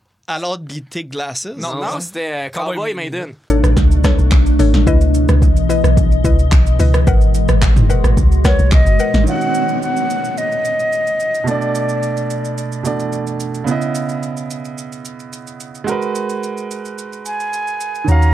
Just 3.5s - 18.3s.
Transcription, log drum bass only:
3.50 3.62 G#1 medium
3.64 3.76 A1 loud
3.77 4.16 C#2 loud
4.19 4.31 B1 medium
4.32 4.58 B1 loud
4.59 4.73 G#1 loud
4.74 4.86 A1 medium
4.87 5.26 C#2 loud
5.29 5.58 C#2 loud
5.56 5.82 B1 medium
5.84 6.22 B1 loud
6.24 6.50 C#2 medium
6.52 6.78 B1 medium
6.80 7.06 C#2 medium
7.07 7.47 G#1 loud
7.49 7.75 G#1 medium
7.77 8.02 F#1 medium
8.04 8.16 G#1 medium
8.17 8.57 C#2 loud
8.59 8.71 B1 medium
8.72 8.86 B1 loud
8.87 8.99 F#1 medium
9.14 9.27 G#1 medium

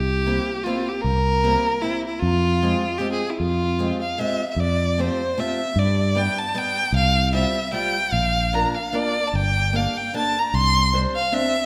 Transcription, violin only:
0.00 0.65 G4 loud
0.63 0.90 F4 medium
0.88 1.02 G4 medium
1.01 1.83 A#4 loud
1.82 2.06 E4 loud
2.07 2.21 E4 medium
2.20 3.00 F4 loud
2.98 3.12 G4 medium
3.12 3.31 G#4 medium
3.29 3.40 E4 medium
3.38 3.99 F4 medium
4.02 4.21 F5 medium
4.19 4.50 E5 medium
4.51 4.61 E5 medium
4.60 5.02 D5 medium
5.00 5.41 C5 medium
5.39 5.81 E5 medium
5.79 6.20 D5 medium
6.18 6.40 G5 loud
6.39 6.59 A5 medium
6.57 6.95 G5 loud
6.96 7.32 F5 loud
7.35 7.71 E5 loud
7.73 8.13 G5 loud
8.12 8.56 F5 loud
8.54 8.77 A#5 medium
8.75 8.96 F5 medium
8.95 9.29 D5 loud
9.27 9.37 A5 medium
9.35 9.77 G5 loud
9.76 9.99 F5 loud
9.97 10.15 G5 loud
10.17 10.40 A5 loud
10.39 10.56 A#5 medium
10.55 10.94 C6 loud
11.15 11.36 F5 medium
11.34 11.65 E5 loud

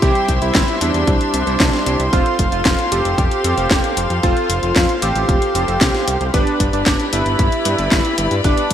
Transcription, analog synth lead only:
0.02 0.36 G4 loud
0.42 0.75 E4 loud
0.81 2.02 D4 loud
2.13 2.46 F4 loud
2.52 2.86 F4 loud
2.92 4.13 G4 loud
4.24 4.57 F4 loud
4.63 4.96 F4 loud
5.02 6.23 G4 loud
6.34 6.67 D4 loud
6.73 7.07 D4 medium
7.13 8.34 E4 loud
8.44 8.73 D4 loud

